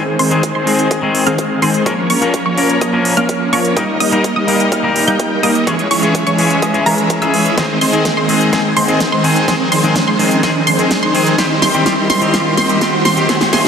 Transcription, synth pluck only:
0.00 0.17 C6 medium
0.19 0.52 C6 loud
0.55 0.88 C6 medium
0.91 1.08 D#6 medium
1.27 1.59 F6 medium
1.62 1.83 C6 loud
1.86 2.07 C#6 medium
2.10 2.43 C#6 loud
2.46 2.79 C#6 medium
2.81 2.99 D#6 medium
3.17 3.50 F6 medium
3.53 3.74 C#6 loud
3.77 3.98 D#6 medium
4.00 4.33 D#6 loud
4.36 4.69 D#6 loud
4.72 4.89 F6 medium
5.08 5.40 G6 medium
5.43 5.64 D#6 loud
5.67 5.88 C#6 medium
5.91 6.24 C#6 loud
6.27 6.60 C#6 medium
6.62 6.80 D#6 medium
6.86 7.19 A#5 loud
7.22 7.55 E6 medium
7.58 7.79 C6 medium
7.81 8.14 C6 medium
8.17 8.50 C6 medium
8.53 8.74 C6 medium
8.77 9.09 C6 loud
9.12 9.45 C6 medium
9.48 9.69 C6 medium
9.72 10.05 C6 loud
10.08 10.40 C6 medium
10.43 10.64 C6 medium
10.67 11.00 C6 loud
11.03 11.36 C6 medium
11.38 11.59 C6 medium
11.62 11.84 C6 loud
11.86 12.07 C6 medium
12.10 12.32 C6 loud
12.34 12.55 C6 medium
12.58 12.79 C6 loud
12.81 13.02 C6 medium
13.05 13.27 C6 loud
13.29 13.50 C6 medium
13.53 13.67 C6 medium

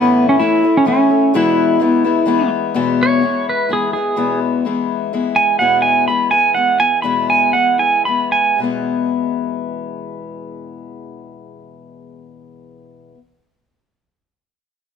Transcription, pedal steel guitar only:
0.00 0.27 B3 loud
0.29 0.41 C#4 medium
0.39 0.76 E4 medium
0.77 0.87 C#4 medium
0.88 1.36 C#4 medium
1.36 2.49 E4 medium
3.03 3.46 C#5 medium
3.49 3.71 B4 medium
3.73 3.92 G#4 medium
3.93 4.39 G#4 medium
5.36 5.58 G#5 medium
5.59 5.82 F#5 medium
5.82 6.05 G#5 medium
6.08 6.30 B5 medium
6.31 6.54 G#5 medium
6.54 6.78 F#5 medium
6.80 7.02 G#5 medium
7.02 7.27 B5 medium
7.30 7.54 G#5 medium
7.53 7.78 F#5 medium
7.79 8.05 G#5 medium
8.05 8.31 B5 medium
8.32 8.59 G#5 medium

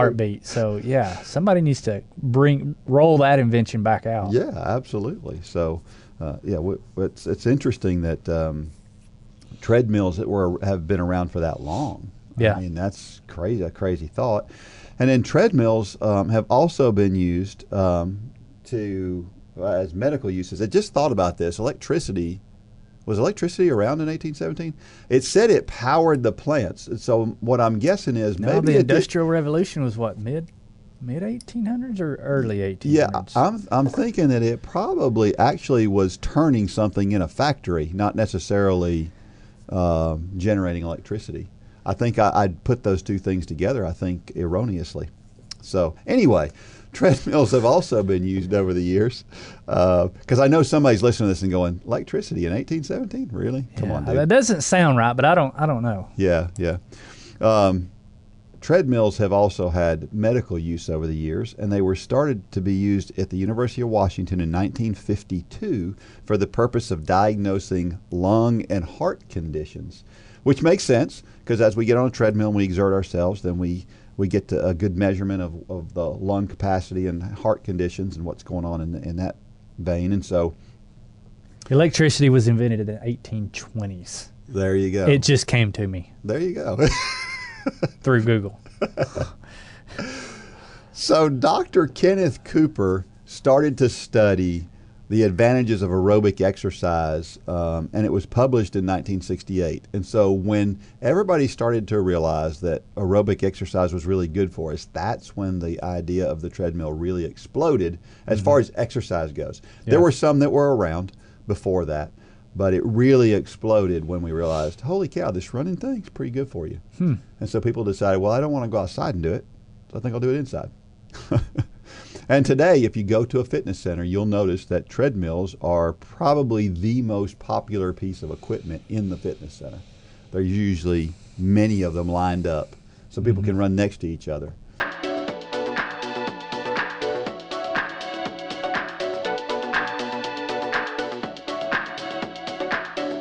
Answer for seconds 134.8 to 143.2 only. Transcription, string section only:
134.80 135.26 E4 medium
134.80 135.26 C#5 medium
134.80 135.26 F#5 medium
135.28 137.25 D4 medium
135.28 137.25 B4 medium
135.28 137.25 A5 loud
137.27 139.23 E4 medium
137.27 139.23 C#5 medium
137.27 139.23 F#5 loud
139.25 141.22 D4 medium
139.25 141.21 B4 medium
139.25 141.21 A5 loud
141.23 143.20 E4 medium
141.23 143.20 C#5 medium
141.23 143.20 F#5 medium

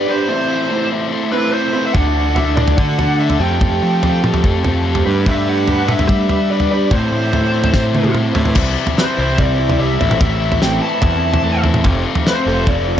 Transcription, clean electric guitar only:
0.07 0.28 D4 medium
0.07 0.28 G4 medium
0.07 0.27 B4 medium
0.27 0.68 A2 medium
0.27 0.70 E3 medium
0.27 0.70 A3 medium
0.27 0.69 C4 medium
0.27 0.71 E4 medium
0.69 1.12 A2 medium
0.69 1.12 E3 medium
0.69 0.92 A3 medium
0.69 0.91 C4 medium
0.69 0.90 E4 medium
0.91 1.33 A3 medium
0.91 1.32 C4 medium
0.91 1.31 E4 medium
1.32 1.75 A3 soft
1.32 1.73 C4 medium
1.32 1.72 E4 medium
1.73 1.94 A3 medium
1.73 1.94 C4 medium
1.73 1.94 E4 medium
1.73 1.93 B4 medium
1.94 2.34 D3 medium
1.94 2.35 E3 medium
1.94 2.36 A3 medium
1.94 2.36 D4 loud
1.94 2.36 F#4 medium
2.35 2.77 D3 medium
2.35 2.78 E3 medium
2.35 2.57 A3 medium
2.35 2.56 D4 medium
2.35 2.55 F#4 medium
2.56 2.99 A3 medium
2.56 2.98 D4 medium
2.56 2.97 F#4 medium
2.98 3.41 A3 medium
2.98 3.39 D4 medium
2.98 3.38 F#4 medium
3.40 3.59 F3 medium
3.40 3.60 A3 medium
3.40 3.60 C4 medium
3.40 3.62 G4 medium
3.60 4.01 F3 medium
3.60 4.02 A3 medium
3.60 4.02 C4 medium
3.60 4.03 G4 medium
4.02 4.43 F3 medium
4.02 4.24 A3 medium
4.02 4.22 C4 medium
4.02 4.22 G4 loud
4.22 4.65 A3 soft
4.22 4.64 C4 medium
4.22 4.62 G4 medium
4.64 5.06 A3 soft
4.64 5.05 C4 medium
4.64 5.04 G4 medium
5.05 5.24 G3 medium
5.05 5.26 A3 medium
5.05 5.25 D4 medium
5.05 5.26 G4 medium
5.05 5.27 B4 medium
5.25 5.66 G3 medium
5.25 5.67 A3 medium
5.25 5.66 D4 medium
5.25 5.67 G4 medium
5.25 5.68 B4 medium
5.67 6.09 G3 medium
5.67 6.32 A3 medium
5.67 5.88 D4 medium
5.67 5.87 G4 medium
5.67 5.87 B4 loud
5.87 6.29 D4 medium
5.87 6.29 G4 medium
5.87 6.28 B4 medium
6.29 6.71 D4 medium
6.29 6.70 G4 medium
6.29 6.69 B4 medium
6.70 6.91 D4 medium
6.70 6.91 G4 medium
6.70 6.90 B4 medium
6.90 7.30 A2 medium
6.90 7.30 E3 medium
6.90 7.30 A3 medium
6.90 7.31 C4 medium
6.90 7.32 E4 medium
7.31 7.73 A2 medium
7.31 7.74 E3 medium
7.31 7.53 A3 medium
7.31 7.53 C4 medium
7.31 7.52 E4 medium
7.53 7.95 A3 medium
7.53 7.94 C4 medium
7.53 7.94 E4 medium
7.95 8.36 A3 medium
7.95 8.35 C4 medium
7.95 8.35 E4 medium
8.35 8.56 A3 medium
8.35 8.56 C4 medium
8.35 8.55 E4 medium
8.35 8.55 B4 medium
8.56 9.59 C3 medium
8.98 9.38 C4 medium
9.18 10.82 C5 medium
9.39 10.61 C4 medium
9.59 10.00 E4 medium
9.80 10.01 G3 medium
10.00 10.20 A2 medium
10.21 11.24 A2 medium
10.62 11.02 C4 medium
10.82 11.85 B4 medium
11.03 11.63 C4 medium
11.24 11.85 E4 medium
11.44 13.00 A3 medium
11.64 12.25 C4 medium
11.85 12.87 F3 medium
12.26 12.66 C4 medium
12.46 13.00 A4 medium
12.67 13.00 C4 medium
12.87 13.00 F4 medium

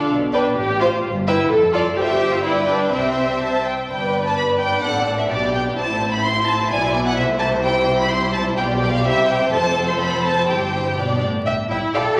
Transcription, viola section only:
0.00 0.11 D4 medium
0.34 0.55 D4 medium
0.57 0.80 G4 medium
0.81 1.04 F4 medium
1.27 1.49 E4 medium
1.51 1.74 A4 medium
1.74 1.82 F4 medium
1.97 2.00 G4 medium
2.04 2.11 F4 medium
2.10 2.32 G4 medium
2.32 2.44 F4 medium
2.43 2.67 E4 medium
2.69 2.92 D4 medium
2.93 3.64 C4 medium
3.89 4.80 B3 soft
3.89 5.74 D4 soft
4.84 5.28 C4 soft
5.30 5.74 B3 soft
5.78 6.67 C4 soft
5.78 7.60 E4 soft
6.72 7.15 B3 soft
7.19 7.62 A3 medium
7.65 9.01 G3 medium
7.65 8.54 E4 medium
8.58 9.01 F4 soft
9.05 10.94 C4 medium
9.05 9.48 E4 medium
9.51 10.44 F4 soft
10.48 10.94 E4 soft
10.97 11.24 B3 soft
10.97 11.24 D4 soft
11.71 11.93 E4 medium
11.95 12.18 A4 medium

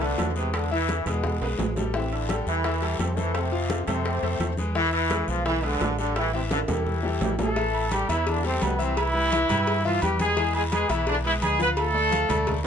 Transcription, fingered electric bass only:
0.00 0.14 C2 medium
0.18 1.00 E2 medium
1.06 1.39 E2 medium
1.41 1.58 B1 medium
1.59 2.41 A1 medium
2.47 2.96 E2 medium
2.99 3.81 F2 medium
3.87 4.20 F2 medium
4.22 4.39 F2 medium
4.39 5.22 E2 medium
5.28 5.77 B1 medium
5.81 6.63 A1 medium
6.69 7.18 E2 medium
7.21 8.03 A1 medium
8.09 8.58 E2 loud
8.62 9.44 C2 loud
9.49 9.98 G2 loud
10.02 10.84 E2 medium
10.89 11.38 B1 medium
11.42 12.24 D2 medium
12.30 12.62 D2 loud

